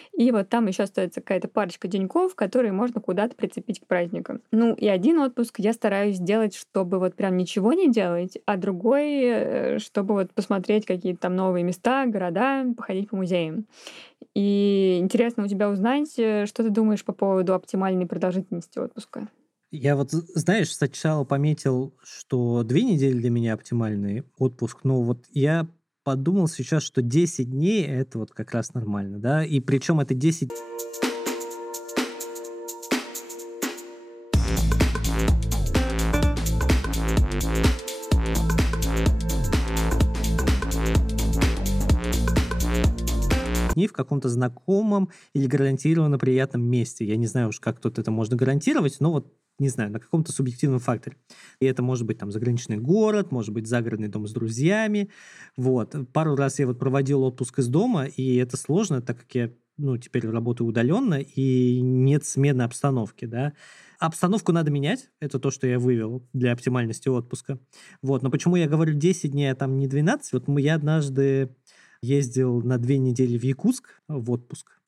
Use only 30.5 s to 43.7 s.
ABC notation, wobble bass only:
X:1
M:4/4
L:1/16
Q:"Swing 16ths" 1/4=127
K:Aphr
V:1 name="Wobble bass" clef=bass
z16 | z16 | z2 A,,,2 A,,,2 z2 A,,,4 z3 A,,,- | A,,,3 C,,2 z8 z3 |
z2 A,,,2 A,,,2 z2 A,,,4 z3 A,,,- | A,,,3 C,,2 z3 A,,,3 z2 G,,,3 | z2 B,,,2 B,,,2 z2 B,,,4 z3 B,,, |]